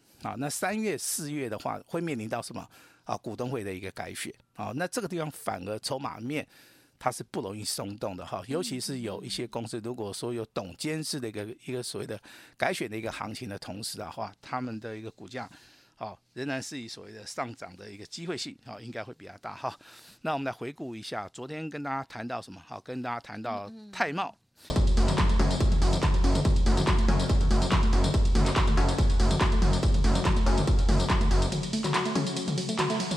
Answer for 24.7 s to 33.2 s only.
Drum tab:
RD |xxxxxxxxxxxxxxxx|xxxxxxxxxxxxxxxx|xxxxxxxxxxxxxxxx|xxxxxxxxxxxxxxxx|
HH |xxoxxxoxxxoxxxox|xxoxxxoxxxoxxxox|xxoxxxoxxxoxxxox|xxoxxxoxxxoxxxox|
TB |xx-xxx-xxx-xxx-x|xx-xxx-xxx-x-x-x|xx-xxx-xxx-xxx-x|xx-xxx-xxx-xxx-x|
CP |---xx-------x---|----x-------x---|---xx-------x---|----x-------x---|
T2 |o--o--o--o--o--o|o--o--o--o--o--o|--o--o--o--o--o-|-o--o--o--o--o--|
BD |o---o---o---o---|o---o---o---o---|o---o---o---o---|o---o---o---o---|

RD |xxxxxxxxxxxxxxxx|
HH |xxoxxxoxxxoxxxox|
TB |xx-xxx-xxx-xxx-x|
CP |---xx-------x---|
T2 |o--o--o--o--o--o|
BD |----------------|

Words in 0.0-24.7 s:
啊，那三月、四月的话，会面临到什么啊？股东会的一个改选啊，那这个地方反而筹码面它是不容易松动的哈。尤其是有一些公司，如果说有董监事的一个一个所谓的改选的一个行情的同时的话，他们的一个股价。好，仍然是以所谓的上涨的一个机会性，好，应该会比较大哈。那我们来回顾一下，昨天跟大家谈到什么？好，跟大家谈到泰茂，